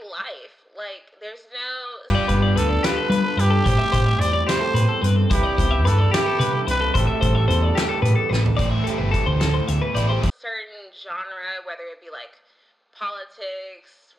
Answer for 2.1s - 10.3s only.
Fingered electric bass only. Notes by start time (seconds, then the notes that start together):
2.29 G2
2.55 D2
3.10 G3
3.37 G2
3.66 A2
3.94 A2
4.20 E2
4.74 A2
5.02 G2
5.30 C2
5.59 C2
5.85 G2
6.40 C3
6.67 C2
6.95 A1
7.23 A1
7.49 E2
8.02 A2
8.30 A1
8.59 A1
8.99 G1
9.27 D2
9.69 D2
9.95 A1
10.24 E2